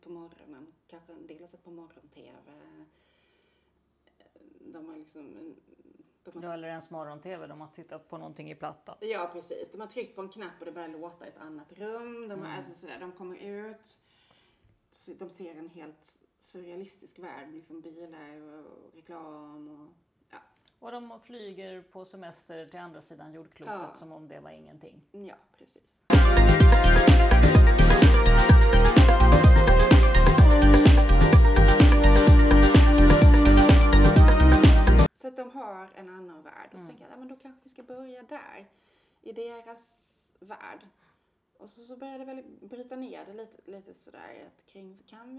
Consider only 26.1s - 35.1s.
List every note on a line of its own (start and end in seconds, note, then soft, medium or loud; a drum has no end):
26.10 26.57 G#3 medium
26.10 26.57 C4 medium
26.10 30.34 D#4 medium
26.10 26.51 F4 loud
26.10 31.90 G4 medium
26.10 26.22 G4 loud
26.10 31.02 C5 medium
26.10 26.51 F5 loud
26.10 31.90 F5 medium
26.10 26.22 G5 medium
26.10 kick loud
26.10 cross-stick medium
26.10 snare loud
26.10 shekere medium
26.10 shaker loud
26.25 26.31 D5 loud
26.25 26.31 D6 medium
26.25 closed hi-hat soft
26.25 shekere soft
26.36 26.51 G#1 loud
26.36 26.40 A#5 loud
26.36 26.40 A#6 medium
26.36 cross-stick medium
26.36 closed hi-hat medium
26.36 shaker medium
26.48 26.55 G4 medium
26.48 26.55 G5 medium
26.48 closed hi-hat soft
26.48 low conga medium
26.48 shekere medium
26.60 30.34 F3 medium
26.60 30.34 A#3 medium
26.60 27.22 F4 loud
26.60 26.66 G4 loud
26.60 27.22 F5 loud
26.60 26.66 G5 medium
26.60 kick loud
26.60 shekere medium
26.60 shaker medium
26.72 26.76 A#4 medium
26.72 26.76 A#5 medium
26.72 cross-stick medium
26.72 closed hi-hat soft
26.72 shekere soft
26.83 26.98 D#1 loud
26.83 26.93 G5 medium
26.83 26.93 G6 medium
26.83 closed hi-hat loud
26.83 shaker medium
26.96 27.02 G#4 medium
26.96 27.02 G#5 medium
26.96 cross-stick medium
26.96 shekere medium
27.07 27.13 G4 medium
27.07 27.13 G5 medium
27.07 kick loud
27.07 snare loud
27.07 shekere medium
27.07 shaker medium
27.19 27.25 F4 loud
27.19 27.25 F5 medium
27.19 snare soft
27.19 shekere soft
27.31 27.46 A#1 medium
27.31 27.37 G4 medium
27.31 27.37 G5 medium
27.31 cross-stick medium
27.31 closed hi-hat medium
27.31 shaker medium
27.43 27.49 D4 medium
27.43 27.49 D5 medium
27.43 low conga medium
27.43 shekere medium
27.55 27.58 D#5 medium
27.55 27.58 D#6 medium
27.55 kick loud
27.55 cross-stick medium
27.55 shaker medium
27.55 shekere medium
27.66 27.70 A#4 medium
27.66 27.70 A#5 medium
27.66 shekere soft
27.78 27.93 D#1 medium
27.78 27.84 G4 loud
27.78 27.84 G5 medium
27.78 snare medium
27.78 closed hi-hat loud
27.78 low conga medium
27.78 shaker medium
27.84 snare medium
27.84 shaker medium
27.90 27.96 G#4 loud
27.90 27.96 G#5 medium
27.90 cross-stick medium
27.90 snare medium
27.90 shekere medium
27.90 shaker medium
27.96 snare medium
27.96 shaker medium
28.02 28.11 G4 loud
28.02 28.87 A#4 loud
28.02 28.11 G5 medium
28.02 28.87 A#5 loud
28.02 kick loud
28.02 snare loud
28.02 shaker medium
28.02 shekere medium
28.14 28.20 D5 loud
28.14 28.20 D6 medium
28.14 cross-stick medium
28.14 shekere soft
28.26 28.40 D#1 loud
28.26 28.29 A#5 loud
28.26 28.29 A#6 medium
28.26 closed hi-hat medium
28.26 shaker medium
28.38 28.44 G4 medium
28.38 28.43 G5 medium
28.38 snare medium
28.38 shekere medium
28.49 28.55 G4 loud
28.49 28.55 G5 medium
28.49 kick loud
28.49 cross-stick medium
28.49 shaker loud
28.49 shekere medium
28.61 28.65 A#4 medium
28.61 28.65 A#5 medium
28.61 closed hi-hat soft
28.61 shekere soft
28.72 28.87 D#1 loud
28.72 28.82 G5 medium
28.72 28.82 G6 medium
28.72 cross-stick medium
28.72 closed hi-hat loud
28.72 shaker medium
28.85 28.91 G#4 medium
28.85 28.91 G#5 medium
28.85 shekere medium
28.96 29.03 G4 medium
28.96 30.40 C5 loud
28.96 29.03 G5 medium
28.96 30.38 C6 loud
28.96 kick loud
28.96 snare loud
28.96 shekere medium
28.96 shaker loud
29.08 29.14 F4 loud
29.08 29.14 F5 medium
29.08 cross-stick medium
29.08 shekere soft
29.20 29.35 A#1 medium
29.20 29.26 G4 medium
29.20 29.26 G5 medium
29.20 closed hi-hat medium
29.20 shaker medium
29.32 29.38 D4 medium
29.32 29.38 D5 medium
29.32 cross-stick medium
29.32 snare medium
29.32 low conga loud
29.32 shekere medium
29.43 29.47 D#5 medium
29.43 29.47 D#6 medium
29.43 kick loud
29.43 shekere medium
29.43 shaker medium
29.56 29.59 A#4 medium
29.56 29.59 A#5 medium
29.56 snare soft
29.56 low conga medium
29.56 shekere soft
29.67 29.82 D#1 medium
29.67 29.73 G4 loud
29.67 29.73 G5 medium
29.67 cross-stick medium
29.67 snare soft
29.67 closed hi-hat loud
29.67 shaker medium
29.79 29.85 G#4 loud
29.79 29.85 G#5 medium
29.79 shekere medium
29.90 30.00 G4 loud
29.90 30.00 G5 medium
29.90 kick loud
29.90 cross-stick medium
29.90 snare loud
29.90 shekere medium
29.90 shaker medium
30.03 30.09 D5 loud
30.03 30.09 D6 medium
30.03 closed hi-hat soft
30.03 shekere soft
30.14 30.29 D#1 loud
30.14 30.18 A#5 loud
30.14 30.18 A#6 medium
30.14 snare loud
30.14 closed hi-hat medium
30.14 shaker medium
30.26 30.32 G4 medium
30.26 30.32 G5 medium
30.26 cross-stick medium
30.26 snare soft
30.26 low conga medium
30.26 shekere medium
30.38 35.06 G3 medium
30.38 31.00 D4 loud
30.38 34.12 D4 medium
30.38 35.06 F4 medium
30.38 30.44 G4 loud
30.38 34.12 G4 medium
30.38 34.12 A#4 medium
30.38 31.00 D5 loud
30.38 30.44 G5 medium
30.38 kick loud
30.38 cross-stick medium
30.38 shaker medium
30.38 shekere medium
30.50 30.54 A#4 medium
30.50 30.54 A#5 medium
30.50 closed hi-hat soft
30.50 shekere soft
30.62 30.76 G1 loud
30.62 30.71 G5 medium
30.62 30.71 G6 medium
30.62 closed hi-hat loud
30.62 shaker medium
30.68 35.06 A#4 medium
30.74 30.80 G4 medium
30.74 30.80 G5 medium
30.74 cross-stick medium
30.74 shekere medium
30.85 30.91 G4 medium
30.85 30.91 G5 medium
30.85 kick loud
30.85 snare loud
30.85 shekere medium
30.85 shaker loud
30.97 31.03 G4 medium
30.97 31.03 G5 medium
30.97 cross-stick medium
30.97 snare soft
30.97 shekere soft
31.09 31.23 F1 medium
31.09 31.15 G4 medium
31.09 31.15 G5 medium
31.09 closed hi-hat medium
31.09 shaker medium
31.21 31.27 D4 medium
31.21 31.27 D5 medium
31.21 low conga loud
31.21 shekere medium
31.33 31.36 D5 medium
31.33 31.36 D6 medium
31.33 kick loud
31.33 cross-stick medium
31.33 shaker medium
31.33 shekere medium
31.44 31.48 A#4 medium
31.44 31.48 A#5 medium
31.44 shekere soft
31.56 31.71 G1 medium
31.56 31.62 G4 loud
31.56 31.62 G5 medium
31.56 cross-stick medium
31.56 closed hi-hat loud
31.56 low conga medium
31.56 shaker medium
31.68 31.74 G4 loud
31.68 31.74 G5 medium
31.68 shekere medium
31.80 32.65 D4 loud
31.80 31.89 G4 loud
31.80 32.65 D5 loud
31.80 31.89 G5 medium
31.80 kick loud
31.80 snare loud
31.80 shaker medium
31.80 shekere medium
31.92 31.98 D5 loud
31.92 31.98 D6 medium
31.92 cross-stick medium
31.92 shekere soft
32.03 32.18 G1 loud
32.03 32.07 A#5 loud
32.03 32.07 A#6 medium
32.03 closed hi-hat medium
32.03 shaker medium
32.08 34.16 D5 medium
32.15 32.21 G4 medium
32.15 32.21 G5 medium
32.15 cross-stick medium
32.15 snare medium
32.15 shekere medium
32.27 32.33 G4 loud
32.27 32.33 G5 medium
32.27 kick loud
32.27 shekere medium
32.27 shaker medium
32.39 32.43 A#4 medium
32.39 32.43 A#5 medium
32.39 closed hi-hat soft
32.39 shekere soft
32.51 32.65 G1 loud
32.51 32.60 G5 medium
32.51 32.60 G6 medium
32.51 cross-stick medium
32.51 closed hi-hat loud
32.51 shaker medium
32.63 32.69 G4 medium
32.63 32.69 G5 medium
32.63 shekere medium
32.74 34.07 D4 loud
32.74 32.80 G4 medium
32.74 34.07 D5 loud
32.74 32.80 G5 medium
32.74 kick loud
32.74 cross-stick soft
32.74 snare loud
32.74 shekere medium
32.74 shaker medium
32.86 32.92 G4 medium
32.86 32.92 G5 medium
32.86 shekere soft
32.98 33.12 F1 medium
32.98 33.04 G4 medium
32.98 33.04 G5 medium
32.98 closed hi-hat loud
32.98 shaker medium
33.10 33.16 D4 medium
33.10 33.16 D5 medium
33.10 cross-stick medium
33.10 snare medium
33.10 low conga medium
33.10 shekere medium
33.22 33.25 D5 medium
33.22 33.25 D6 medium
33.22 kick loud
33.22 shekere medium
33.22 shaker medium
33.34 33.37 A#4 medium
33.34 33.37 A#5 medium
33.34 cross-stick medium
33.34 snare soft
33.34 shekere soft
33.45 33.60 G1 medium
33.45 33.51 G4 loud
33.45 33.51 G5 medium
33.45 snare loud
33.45 closed hi-hat loud
33.45 shaker medium
33.57 33.63 G4 loud
33.57 33.63 G5 medium
33.57 snare loud
33.57 shaker medium
33.57 shekere medium
33.69 33.78 G4 loud
33.69 33.78 G5 medium
33.69 kick loud
33.69 cross-stick medium
33.69 snare loud
33.69 shaker medium
33.69 shekere medium
33.81 33.87 D5 loud
33.81 33.87 D6 medium
33.81 closed hi-hat soft
33.81 shekere soft
33.92 34.07 G1 loud
33.92 33.96 A#5 loud
33.92 33.96 A#6 medium
33.92 cross-stick medium
33.92 closed hi-hat loud
33.92 shaker medium
34.04 34.10 G4 medium
34.04 34.10 G5 medium
34.04 closed hi-hat soft
34.04 low conga medium
34.04 shekere medium
34.16 35.06 C3 medium
34.16 35.06 C4 medium
34.16 34.78 D#4 loud
34.16 35.06 D#4 medium
34.16 34.22 G4 loud
34.16 34.78 D#5 loud
34.16 34.22 G5 medium
34.16 kick loud
34.16 shekere medium
34.16 shaker medium
34.28 34.32 A#4 medium
34.28 34.32 A#5 medium
34.28 cross-stick medium
34.28 closed hi-hat soft
34.28 shekere soft
34.40 34.54 C2 loud
34.40 34.49 G5 medium
34.40 34.49 G6 medium
34.40 closed hi-hat loud
34.40 shaker medium
34.52 34.58 G4 medium
34.52 34.58 G5 medium
34.52 cross-stick medium
34.52 shekere medium
34.63 34.69 G4 medium
34.63 34.69 G5 medium
34.63 kick loud
34.63 snare loud
34.63 shekere medium
34.63 shaker loud
34.75 34.81 G4 medium
34.75 34.81 G5 medium
34.75 snare soft
34.75 shekere soft
34.87 35.01 A#1 medium
34.87 34.93 G4 medium
34.87 34.93 G5 medium
34.87 cross-stick medium
34.87 closed hi-hat loud
34.87 shaker medium
34.98 35.05 D4 medium
34.98 35.05 D5 medium
34.98 low conga medium
34.98 shekere medium